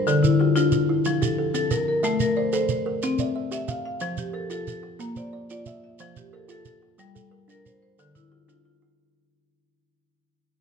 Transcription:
0.00 0.23 C5 medium
0.07 0.39 D3 medium
0.07 0.40 D3 medium
0.07 0.56 A4 medium
0.07 shekere medium
0.23 0.72 E4 medium
0.23 shekere medium
0.40 0.54 F4 medium
0.40 0.89 G4 medium
0.56 0.89 D4 medium
0.56 0.71 F4 medium
0.56 shekere medium
0.72 1.22 F4 medium
0.72 shekere medium
0.89 1.22 E4 medium
1.05 1.38 F3 medium
1.05 shekere medium
1.22 1.71 G4 medium
1.22 1.53 A4 medium
1.22 shekere medium
1.38 1.88 A4 medium
1.54 1.87 C4 medium
1.54 1.87 A4 medium
1.54 shekere medium
1.71 2.20 A#4 medium
1.71 1.87 A#4 medium
1.71 shekere medium
1.88 2.19 A#4 medium
2.03 2.37 A3 medium
2.03 2.53 E5 medium
2.03 shekere medium
2.20 2.70 A#4 medium
2.20 shekere medium
2.37 2.52 C5 medium
2.37 2.86 D5 medium
2.53 2.86 A4 medium
2.53 2.69 C5 medium
2.53 shekere medium
2.69 3.20 C5 medium
2.69 shekere medium
2.86 3.19 A#4 medium
3.02 3.36 C4 medium
3.02 shekere soft
3.19 3.69 D5 medium
3.19 3.52 E5 medium
3.19 shekere medium
3.36 3.85 E5 medium
3.51 3.85 G4 medium
3.51 3.86 E5 medium
3.51 shekere medium
3.68 4.18 F5 medium
3.68 3.84 F5 medium
3.68 shekere medium
3.85 4.18 F5 medium
4.00 4.34 F3 medium
4.00 4.35 F3 medium
4.00 4.51 C5 medium
4.00 shekere medium
4.17 4.68 G4 medium
4.17 shekere medium
4.33 4.50 A4 medium
4.33 4.84 A#4 medium
4.50 4.84 F4 medium
4.50 4.67 A4 medium
4.50 shekere soft
4.67 5.17 A4 medium
4.67 shekere medium
4.83 5.17 G4 medium
4.99 5.33 A#3 medium
4.99 5.34 A#3 medium
4.99 shekere soft
5.16 5.67 C5 medium
5.16 5.49 D5 medium
5.16 shekere medium
5.33 5.83 D5 medium
5.50 5.84 F4 medium
5.50 5.83 D5 medium
5.50 shekere medium
5.66 5.83 E5 medium
5.66 6.17 E5 medium
5.66 shekere medium
5.84 6.17 E5 medium
5.99 6.33 F3 medium
5.99 6.50 C5 medium
5.99 shekere medium
6.16 6.67 G4 medium
6.16 shekere medium
6.33 6.49 A4 medium
6.33 6.83 A#4 medium
6.48 6.82 F4 medium
6.48 6.65 A4 medium
6.48 shekere medium
6.65 7.16 A4 medium
6.65 shekere medium
6.82 7.16 G4 medium
6.98 7.32 G3 medium
6.98 shekere medium
7.15 7.65 A4 medium
7.15 shekere medium
7.31 7.81 A#4 medium
7.48 7.81 D4 medium
7.48 7.83 A#4 medium
7.48 shekere medium
7.66 7.81 C5 medium
7.66 shekere medium
7.82 8.15 C5 medium
7.99 8.32 D3 medium
7.99 8.48 A4 medium
7.99 shekere medium
8.15 8.65 E4 medium
8.15 shekere medium
8.32 8.47 F4 medium
8.32 8.81 G4 medium
8.48 8.81 D4 medium
8.48 8.64 F4 medium
8.48 shekere medium
8.65 9.15 F4 medium
8.82 9.15 E4 medium

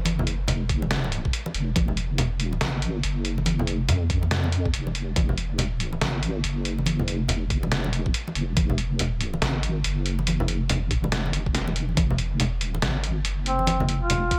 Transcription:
0.00 0.47 F#1 medium
0.05 closed hi-hat medium
0.05 high conga medium
0.19 low conga medium
0.27 closed hi-hat soft
0.48 1.32 F1 medium
0.48 closed hi-hat medium
0.48 low conga medium
0.69 kick medium
0.69 closed hi-hat medium
0.82 muted conga medium
0.91 snare loud
0.91 closed hi-hat medium
1.04 muted conga soft
1.12 closed hi-hat medium
1.25 kick medium
1.33 closed hi-hat medium
1.46 muted conga medium
1.54 1.75 F1 loud
1.54 closed hi-hat soft
1.76 2.35 F1 loud
1.76 kick loud
1.76 closed hi-hat medium
1.76 high conga medium
1.88 low conga medium
1.97 closed hi-hat soft
2.18 closed hi-hat medium
2.18 low conga medium
2.35 2.60 E1 loud
2.40 closed hi-hat soft
2.53 muted conga medium
2.61 3.02 G#1 medium
2.61 snare loud
2.61 closed hi-hat medium
2.82 closed hi-hat medium
3.03 3.87 F#1 medium
3.03 closed hi-hat medium
3.25 closed hi-hat soft
3.38 muted conga medium
3.46 closed hi-hat medium
3.46 high conga medium
3.59 low conga medium
3.67 closed hi-hat soft
3.89 4.72 F2 medium
3.89 closed hi-hat medium
3.89 low conga medium
4.10 kick medium
4.10 closed hi-hat soft
4.23 muted conga medium
4.31 snare loud
4.31 closed hi-hat medium
4.44 muted conga medium
4.52 closed hi-hat soft
4.66 kick medium
4.74 5.15 F1 medium
4.74 closed hi-hat medium
4.87 muted conga medium
4.95 closed hi-hat soft
5.16 6.00 F1 loud
5.16 kick loud
5.16 closed hi-hat medium
5.16 high conga medium
5.29 low conga medium
5.38 closed hi-hat soft
5.58 closed hi-hat medium
5.58 low conga medium
5.80 closed hi-hat soft
5.93 muted conga medium
6.01 6.43 G#1 medium
6.01 snare loud
6.01 closed hi-hat medium
6.23 closed hi-hat soft
6.44 7.28 F#1 medium
6.44 closed hi-hat medium
6.65 closed hi-hat soft
6.78 muted conga soft
6.86 closed hi-hat medium
6.86 high conga medium
6.99 low conga medium
7.08 closed hi-hat medium
7.28 7.88 F1 medium
7.28 closed hi-hat medium
7.28 low conga medium
7.50 kick medium
7.50 closed hi-hat medium
7.63 muted conga medium
7.72 snare loud
7.72 closed hi-hat medium
7.84 8.13 E1 medium
7.84 muted conga medium
7.93 closed hi-hat medium
8.06 kick medium
8.14 closed hi-hat medium
8.28 muted conga medium
8.35 8.55 F1 loud
8.35 closed hi-hat soft
8.57 9.41 F1 loud
8.57 kick loud
8.57 closed hi-hat medium
8.57 high conga medium
8.70 low conga medium
8.78 closed hi-hat medium
8.99 closed hi-hat medium
8.99 low conga medium
9.21 closed hi-hat medium
9.34 muted conga medium
9.42 9.83 G#1 medium
9.42 snare loud
9.42 closed hi-hat medium
9.63 closed hi-hat medium
9.84 10.68 F#1 medium
9.84 closed hi-hat medium
10.06 closed hi-hat medium
10.19 muted conga medium
10.27 closed hi-hat medium
10.27 high conga medium
10.40 low conga medium
10.48 closed hi-hat medium
10.48 muted conga soft
10.69 11.32 F1 medium
10.69 closed hi-hat medium
10.69 low conga medium
10.91 kick medium
10.91 closed hi-hat medium
11.04 muted conga medium
11.12 snare loud
11.12 closed hi-hat medium
11.26 muted conga medium
11.33 11.96 F1 loud
11.33 closed hi-hat medium
11.46 kick medium
11.55 snare medium
11.55 closed hi-hat medium
11.68 muted conga medium
11.76 closed hi-hat medium
11.89 high conga medium
11.97 12.56 F1 loud
11.97 kick loud
11.97 closed hi-hat medium
11.97 high conga loud
12.11 low conga loud
12.18 closed hi-hat medium
12.40 closed hi-hat medium
12.40 low conga medium
12.56 12.81 E1 loud
12.61 closed hi-hat medium
12.75 muted conga medium
12.82 13.24 G#1 medium
12.82 snare loud
12.82 closed hi-hat medium
13.04 closed hi-hat medium
13.25 14.09 F#1 medium
13.25 closed hi-hat medium
13.46 13.81 C4 medium
13.46 closed hi-hat medium
13.59 muted conga soft
13.67 closed hi-hat medium
13.67 high conga medium
13.80 low conga medium
13.89 closed hi-hat medium
14.02 14.38 F4 medium
14.10 14.38 F1 loud
14.10 closed hi-hat medium
14.10 low conga medium
14.31 kick medium
14.31 closed hi-hat medium

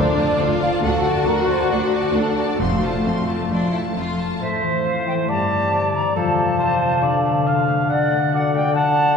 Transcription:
0.00 0.33 D2 soft
0.00 0.34 D2 soft
0.00 0.82 D3 soft
0.00 0.18 A3 soft
0.00 0.17 D4 soft
0.00 0.40 D4 soft
0.00 0.61 F4 soft
0.00 0.17 A4 soft
0.00 0.39 A4 soft
0.00 0.61 D5 medium
0.00 0.18 F5 soft
0.19 1.04 A3 soft
0.19 0.41 F4 soft
0.19 0.41 D5 soft
0.19 0.41 A5 soft
0.40 0.77 D2 soft
0.40 0.62 D4 soft
0.40 0.83 F4 soft
0.40 1.26 A4 soft
0.40 0.62 A4 soft
0.40 0.63 F5 soft
0.62 0.84 F4 soft
0.62 0.86 F4 soft
0.62 0.84 D5 soft
0.62 0.72 F5 medium
0.62 0.84 A5 soft
0.83 1.20 D2 soft
0.83 2.62 D3 soft
0.83 1.04 D4 soft
0.83 2.15 F#4 medium
0.83 1.29 A4 medium
0.83 1.04 A4 soft
0.83 1.04 F#5 soft
1.05 1.91 A3 soft
1.05 1.28 F#4 soft
1.05 1.28 D5 soft
1.05 1.27 A5 soft
1.27 1.64 D2 soft
1.27 1.49 D4 soft
1.27 2.13 A4 soft
1.27 1.49 A4 soft
1.27 1.49 A#4 soft
1.27 1.49 F#5 soft
1.49 2.36 F#4 soft
1.49 1.71 F#4 soft
1.49 1.70 C5 soft
1.49 1.71 D5 soft
1.49 1.71 A5 soft
1.70 2.08 D2 soft
1.70 2.62 D4 soft
1.70 1.92 D4 soft
1.70 1.91 A4 soft
1.70 2.14 D5 soft
1.70 1.91 F#5 soft
1.92 3.49 A3 soft
1.92 2.16 F#4 soft
1.92 2.16 D5 soft
1.92 2.15 A5 soft
2.14 2.53 D2 soft
2.14 2.61 D4 soft
2.14 2.38 D4 soft
2.14 3.04 A4 soft
2.14 2.60 A4 soft
2.14 2.38 A4 soft
2.14 2.38 F#5 soft
2.37 2.62 F#4 soft
2.37 2.61 F#4 soft
2.37 2.61 D5 soft
2.37 2.61 A5 soft
2.60 2.98 F1 soft
2.60 2.98 F2 soft
2.60 4.43 F3 soft
2.60 4.16 A3 soft
2.60 2.82 C4 soft
2.60 3.94 F4 soft
2.60 2.82 A4 soft
2.60 2.82 C6 soft
2.83 3.27 F4 soft
2.83 3.07 F4 soft
2.83 3.07 C5 soft
2.83 3.07 A5 soft
3.05 3.44 F2 soft
3.05 3.49 C4 soft
3.05 3.95 A4 soft
3.05 3.30 C6 soft
3.28 3.72 F4 soft
3.28 3.52 A5 soft
3.51 3.89 F2 soft
3.51 7.04 A3 soft
3.51 3.74 D4 soft
3.51 3.74 C6 soft
3.73 3.81 E4 soft
3.73 4.17 F4 soft
3.73 3.97 A5 soft
3.96 4.34 F2 soft
3.96 4.40 F4 soft
3.96 7.87 A4 soft
3.96 4.20 C6 soft
4.18 4.43 F4 soft
4.18 4.42 A5 soft
4.40 5.30 A2 soft
4.40 5.25 A3 soft
4.40 5.30 C5 soft
4.40 4.87 E5 medium
4.62 5.06 E3 soft
4.84 5.30 C4 soft
4.84 5.06 F5 medium
5.07 5.31 E3 soft
5.07 5.13 G5 medium
5.28 6.18 G2 soft
5.28 6.17 G3 soft
5.28 5.71 D5 soft
5.28 6.16 D5 soft
5.28 5.96 A5 medium
5.51 5.93 D3 soft
5.72 6.18 D4 soft
5.72 6.15 D5 soft
5.94 6.18 D3 soft
5.94 6.18 A#5 medium
6.16 7.05 F2 soft
6.16 7.01 F3 medium
6.16 6.58 A4 soft
6.16 7.86 F5 soft
6.16 7.68 A5 medium
6.38 6.81 C3 soft
6.59 7.46 F4 soft
6.59 7.04 C5 soft
6.82 7.05 C3 soft
7.03 9.16 D3 soft
7.03 7.89 D3 soft
7.03 7.49 D5 medium
7.25 7.67 A3 soft
7.47 7.92 F4 soft
7.47 7.89 F5 soft
7.68 8.10 A3 soft
7.89 8.73 D3 soft
7.89 8.29 D5 medium
7.89 8.32 F#5 medium
7.89 9.16 F#5 soft
8.11 8.53 A3 soft
8.32 9.16 F#4 soft
8.32 8.75 D5 soft
8.32 8.53 F#5 medium
8.54 9.16 A3 soft
8.54 8.74 G5 medium
8.74 9.16 D3 soft
8.74 9.16 F#5 medium
8.74 9.16 A5 medium
8.96 9.16 D4 soft

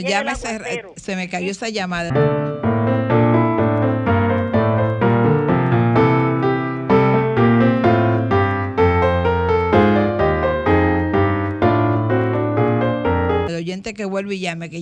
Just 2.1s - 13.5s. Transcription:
2.15 2.45 D3 medium
2.15 2.45 A3 medium
2.15 3.08 D5 medium
2.63 2.93 A2 medium
2.63 2.86 A#3 medium
2.87 3.10 C4 medium
3.10 3.40 A#2 medium
3.10 3.33 D4 medium
3.10 4.03 A4 medium
3.34 3.57 E4 medium
3.58 3.88 A2 medium
3.58 3.81 D4 medium
3.82 4.05 C4 medium
4.06 4.36 G2 medium
4.06 4.36 A#3 medium
4.06 4.29 A#4 medium
4.29 4.53 C5 medium
4.53 4.83 A2 medium
4.53 4.83 A3 medium
4.53 4.76 D5 medium
4.78 5.00 C5 medium
5.01 5.24 A#2 medium
5.01 5.30 G3 medium
5.01 5.93 A#4 medium
5.24 5.47 D3 medium
5.48 5.71 C3 medium
5.48 5.78 F3 medium
5.72 5.95 A#2 medium
5.95 6.87 C3 medium
5.95 6.87 E3 medium
5.95 6.25 A4 medium
6.42 6.72 G4 medium
6.89 7.19 C3 medium
6.89 7.12 G3 medium
6.89 7.19 A4 medium
7.14 7.36 A3 medium
7.37 7.66 A#2 medium
7.37 7.60 A#3 medium
7.37 7.66 G4 medium
7.61 9.69 C4 medium
7.84 8.13 A2 medium
7.84 8.13 F4 medium
8.31 8.60 G2 medium
8.31 8.60 G4 medium
8.78 9.70 F2 medium
8.78 9.01 A4 medium
9.02 9.25 C5 medium
9.25 9.48 A#4 medium
9.49 9.72 A4 medium
9.72 10.02 G#2 medium
9.72 10.65 F4 medium
9.72 10.02 G#4 medium
9.72 9.96 C5 medium
9.95 10.19 D5 medium
10.19 10.49 D#2 medium
10.19 10.49 G4 medium
10.19 10.42 D#5 medium
10.43 11.59 C5 medium
10.66 10.96 F2 medium
10.66 11.59 D#4 medium
10.66 10.96 G#4 medium
11.14 11.44 G2 medium
11.14 11.44 G4 medium
11.62 12.55 A2 medium
11.62 11.92 D4 medium
11.62 11.92 F4 medium
11.62 13.48 D5 medium
12.09 12.33 C4 medium
12.09 12.40 F#4 medium
12.33 13.48 D4 medium
12.57 12.87 A#2 medium
12.57 12.81 G#4 medium
12.81 13.05 C5 medium
13.05 13.35 F2 medium
13.05 13.29 A#4 medium
13.29 13.48 G#4 medium

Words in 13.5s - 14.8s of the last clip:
el oyente que vuelve y llame, que